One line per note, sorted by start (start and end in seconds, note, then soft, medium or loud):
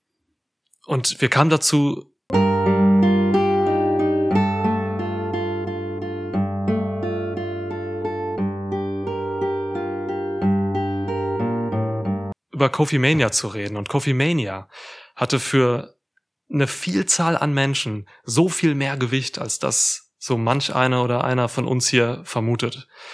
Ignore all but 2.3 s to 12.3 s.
2.33 4.29 G2 medium
2.33 3.33 A#4 loud
2.66 4.28 G3 medium
3.03 4.00 F4 medium
3.34 4.32 G4 loud
3.66 3.98 D#4 medium
3.99 4.28 D#4 soft
4.31 6.32 G2 medium
4.35 7.69 A4 loud
4.64 6.29 A3 medium
4.99 5.33 F4 soft
5.33 5.67 F4 medium
5.67 6.01 F4 soft
6.02 6.37 F4 soft
6.34 8.36 G2 medium
6.68 8.34 A3 medium
7.03 7.35 F4 soft
7.37 8.34 F4 soft
7.70 8.03 A4 soft
8.05 8.34 A4 soft
8.38 10.40 G2 medium
8.72 9.41 G4 soft
9.07 10.36 A#4 medium
9.41 10.08 G4 medium
9.75 10.45 F4 medium
10.08 10.74 G4 soft
10.42 11.39 G2 medium
10.75 12.33 G4 medium
11.08 12.33 A#4 medium
11.39 11.72 A#2 medium
11.72 12.05 A2 medium
12.05 12.33 G2 medium